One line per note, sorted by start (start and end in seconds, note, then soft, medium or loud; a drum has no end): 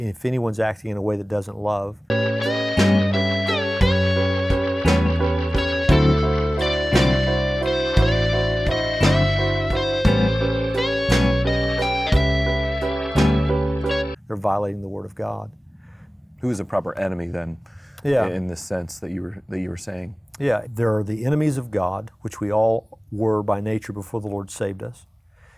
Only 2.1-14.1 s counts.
2.10 2.74 A2 medium
2.10 2.34 C#4 soft
2.10 5.85 C#4 medium
2.10 2.34 G4 soft
2.10 5.86 G4 medium
2.10 5.85 A4 medium
2.10 2.34 B4 soft
2.10 5.85 B4 medium
2.10 2.41 C#5 medium
2.42 2.69 C#4 soft
2.42 2.70 G4 soft
2.42 2.70 B4 soft
2.42 3.13 D#5 medium
2.42 closed hi-hat soft
2.77 3.78 G2 medium
2.77 2.99 A2 soft
2.77 2.99 G3 medium
2.77 2.98 B3 medium
2.77 2.98 C#4 medium
2.77 3.03 C#4 soft
2.77 3.03 G4 soft
2.77 3.04 B4 medium
2.77 snare medium
2.77 closed hi-hat medium
3.14 3.38 C#4 soft
3.14 3.39 G4 soft
3.14 3.39 B4 soft
3.14 3.48 E5 medium
3.47 3.73 C#4 soft
3.47 3.73 G4 soft
3.47 3.73 A4 medium
3.47 3.79 C#5 medium
3.47 snare soft
3.47 closed hi-hat soft
3.81 4.82 F#2 medium
3.81 4.07 C#4 soft
3.81 4.07 G4 soft
3.81 4.08 B4 medium
3.81 5.57 C#5 medium
3.81 kick medium
3.81 closed hi-hat medium
4.16 4.42 C#4 soft
4.16 4.42 G4 soft
4.16 4.42 B4 soft
4.50 4.76 C#4 soft
4.50 4.76 G4 soft
4.50 4.76 B4 medium
4.50 kick medium
4.50 closed hi-hat soft
4.84 5.86 E2 medium
4.84 5.07 A2 medium
4.84 5.07 G3 medium
4.84 5.06 B3 medium
4.84 5.10 C#4 medium
4.84 5.06 C#4 medium
4.84 5.11 G4 medium
4.84 5.11 B4 medium
4.84 snare medium
4.84 closed hi-hat medium
5.19 5.45 C#4 medium
5.19 5.46 G4 medium
5.19 5.46 B4 medium
5.54 5.80 C#4 soft
5.54 5.80 G4 soft
5.54 5.80 B4 medium
5.54 kick medium
5.54 closed hi-hat medium
5.58 5.92 C#5 medium
5.88 6.90 D2 medium
5.88 6.10 D3 medium
5.88 6.10 F#3 medium
5.88 6.10 C4 medium
5.88 10.00 D4 medium
5.88 6.14 E4 medium
5.88 10.00 E4 medium
5.88 6.11 E4 medium
5.88 6.14 F#4 medium
5.88 10.00 F#4 medium
5.88 6.56 A4 medium
5.88 10.00 C5 medium
5.88 6.15 C5 medium
5.88 kick loud
5.88 closed hi-hat medium
6.22 6.49 E4 soft
6.22 6.49 F#4 soft
6.22 6.49 C5 medium
6.57 6.83 E4 soft
6.57 6.84 F#4 soft
6.57 6.84 C5 soft
6.57 closed hi-hat medium
6.62 6.96 D5 medium
6.92 7.93 C2 medium
6.92 7.14 D3 soft
6.92 7.14 F#3 soft
6.92 7.13 C4 medium
6.92 7.13 E4 medium
6.92 7.19 E4 soft
6.92 7.19 F#4 soft
6.92 7.19 C5 medium
6.92 snare medium
6.92 closed hi-hat medium
6.98 7.61 D5 medium
7.27 7.53 E4 medium
7.27 7.53 F#4 soft
7.27 7.54 C5 medium
7.61 7.87 E4 soft
7.61 7.88 F#4 soft
7.61 7.88 C5 medium
7.61 closed hi-hat soft
7.67 8.00 C5 medium
7.96 8.98 A1 medium
7.96 8.22 E4 soft
7.96 8.23 F#4 soft
7.96 8.23 C5 medium
7.96 kick medium
7.96 closed hi-hat medium
8.02 8.71 D5 medium
8.33 8.58 E4 soft
8.33 8.58 F#4 soft
8.33 8.58 C5 soft
8.66 8.93 E4 medium
8.66 8.93 F#4 soft
8.66 8.93 C5 medium
8.66 kick medium
8.66 closed hi-hat soft
8.71 9.04 D#5 medium
9.00 10.01 G1 medium
9.00 9.23 D3 medium
9.00 9.22 F#3 medium
9.00 9.22 C4 medium
9.00 9.21 E4 medium
9.00 9.27 E4 soft
9.00 9.28 F#4 soft
9.00 9.28 C5 medium
9.00 snare medium
9.00 closed hi-hat medium
9.06 9.74 E5 medium
9.38 9.63 E4 soft
9.38 9.63 F#4 soft
9.38 9.63 C5 medium
9.70 9.97 E4 medium
9.70 9.97 F#4 soft
9.70 9.97 C5 medium
9.70 kick medium
9.70 closed hi-hat soft
9.77 10.78 C5 medium
10.04 11.05 A1 medium
10.04 10.25 A2 medium
10.04 10.26 G3 medium
10.04 10.26 B3 medium
10.04 10.31 C#4 medium
10.04 14.15 C#4 medium
10.04 10.27 C#4 medium
10.04 10.31 G4 soft
10.04 14.15 G4 medium
10.04 14.15 A4 medium
10.04 10.32 B4 medium
10.04 kick medium
10.04 closed hi-hat medium
10.40 10.66 C#4 soft
10.40 10.66 G4 soft
10.40 10.66 B4 soft
10.74 11.00 C#4 soft
10.74 11.00 G4 soft
10.74 11.01 B4 soft
10.74 closed hi-hat medium
10.78 11.41 C#5 medium
11.09 12.09 B1 medium
11.09 11.31 A2 soft
11.09 11.31 G3 soft
11.09 11.30 B3 medium
11.09 11.35 C#4 soft
11.09 11.30 C#4 medium
11.09 11.35 G4 soft
11.09 11.35 B4 medium
11.09 snare medium
11.09 closed hi-hat medium
11.44 11.69 C#4 soft
11.44 11.70 G4 soft
11.44 11.70 B4 soft
11.44 11.80 D#5 medium
11.78 12.04 C#4 soft
11.78 12.04 G4 soft
11.78 12.04 B4 medium
11.78 12.08 G5 medium
11.78 snare soft
11.78 closed hi-hat soft
12.07 12.13 D#5 medium
12.12 13.12 C#2 medium
12.12 12.38 C#4 soft
12.12 12.38 G4 soft
12.12 12.38 B4 soft
12.12 kick medium
12.12 closed hi-hat medium
12.16 13.48 E5 medium
12.46 12.72 C#4 soft
12.46 12.72 G4 soft
12.46 12.72 B4 medium
12.81 13.07 C#4 soft
12.81 13.07 G4 soft
12.81 13.08 B4 medium
12.81 closed hi-hat soft
13.15 14.15 D2 medium
13.15 13.37 A2 medium
13.15 13.37 G3 medium
13.15 13.37 B3 medium
13.15 13.36 C#4 medium
13.15 13.42 C#4 medium
13.15 13.42 G4 soft
13.15 13.42 B4 medium
13.15 snare medium
13.15 closed hi-hat medium
13.49 13.75 C#4 medium
13.49 13.76 G4 medium
13.49 13.76 B4 medium
13.84 14.10 C#4 soft
13.84 14.10 G4 soft
13.84 14.10 B4 medium
13.84 closed hi-hat soft
13.91 14.00 C#5 medium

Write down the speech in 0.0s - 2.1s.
if, if anyone's acting in a way that doesn't love,